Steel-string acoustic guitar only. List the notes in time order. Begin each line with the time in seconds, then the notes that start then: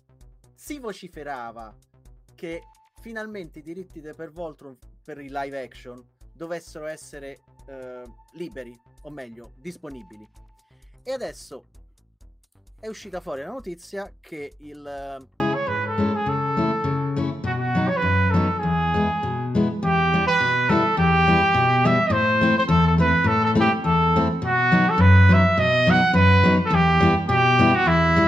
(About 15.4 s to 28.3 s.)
Already playing: C#3
15.40 G#3 C#4 E4
15.67 G#2
15.98 G#3 C#4 E4
16.26 C#3
16.57 A3 C#4 E4
16.84 C#3
17.16 A3 C#4 E4
17.44 B2
17.75 F#3 B3 D#4
18.02 F#2
18.34 F#3 B3 D#4
18.63 E2
18.94 G#3 B3 E4
19.23 B2
19.55 G#3 B3 E4
19.83 E2
20.14 G3 B3 E4
20.40 B2
20.69 G3 B3 E4
20.97 E2
21.28 G3 B3 E4
21.54 B2
21.85 G3 B3 E4
22.10 A2
22.41 A3 C4 E4
22.69 E2
22.98 A3 C4 E4
23.24 A2
23.55 A3 C4 E4
23.84 E2
24.16 A3 C4 E4
24.42 B2
24.72 F#3 B3 D#4
24.98 F#2
25.29 F#3 B3 D#4
25.57 B2
25.87 F#3 B3 D#4
26.14 F#2
26.44 F#3 B3 D#4
26.70 E2
27.00 G3 B3 E4
27.29 B2
27.59 G3 B3 E4
27.86 E2
28.16 G3 B3 E4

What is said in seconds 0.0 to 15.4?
si vociferava che finalmente i diritti de- per Voltron per i live action dovessero essere eh, liberi, o meglio, disponibili. E adesso è uscita fuori la notizia che il,